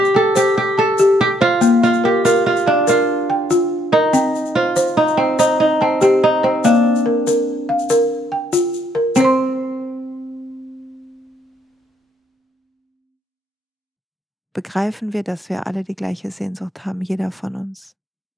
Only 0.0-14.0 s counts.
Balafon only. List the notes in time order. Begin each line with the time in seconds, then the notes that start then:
Already playing: C5
0.15 G5
0.35 C5
0.78 A5
0.99 G4
1.41 C5
1.61 A#3 F5
2.04 A#4
2.25 A#4
2.67 F5
2.87 A#4
3.30 G5
3.51 F4
3.92 A#4
4.13 C4 G5
4.56 C5
4.76 C5
5.18 G5
5.39 C5
5.81 A5
6.01 G4
6.43 C5
6.65 A#3 F5
7.06 A#4
7.27 A#4
7.69 F5
7.90 A#4
8.32 G5
8.53 F4
8.95 A#4
9.17 C4 C5
9.24 C6